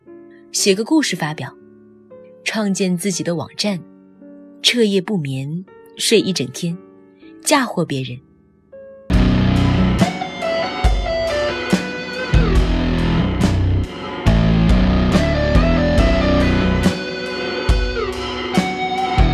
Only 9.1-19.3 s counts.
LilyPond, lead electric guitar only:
\new Staff \with { instrumentName = "Lead electric guitar" } { \time 4/4 \key b \minor \tempo 4 = 70 r4 fis''16 eis''16 e''16 fis''16 eis''16 e''16 d''16 b'16 b'4 | r2. e''16 d''16 e''16 d''16 | e''16 d''16 b'2 r8 fis''4 | }